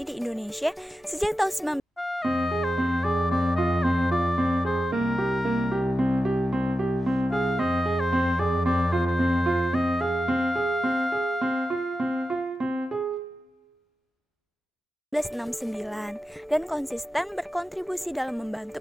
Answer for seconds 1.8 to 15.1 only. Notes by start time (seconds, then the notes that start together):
1.97 F5
2.22 F2 C4 D#5
2.51 G#4
2.64 C5
2.78 C4
3.04 G#4 D5
3.31 C4 D5
3.56 F4 D#5
3.83 C4 C5
4.11 F4 D5
4.38 C4
4.65 G#4 C5
4.92 C2 A#3 A#4
5.18 G4
5.45 A#3
5.71 G4
5.99 C4
6.25 G4
6.52 C4
6.79 G4
7.06 C4
7.32 G#4 F5
7.59 F2 C4 D#5
7.86 G#4
8.00 C5
8.13 C4
8.39 G#4 D5
8.65 C4 D5
8.92 F4 C5
9.07 C5
9.19 C4
9.46 F4
9.73 C4 D#5
10.01 G#4 F5
10.28 C4
10.56 G#4
10.83 C4
11.12 G#4
11.41 C4
11.70 F4
12.00 C4
12.30 F4
12.60 C4
12.91 G#4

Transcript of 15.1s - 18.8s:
1969 dan konsisten berkontribusi dalam membantu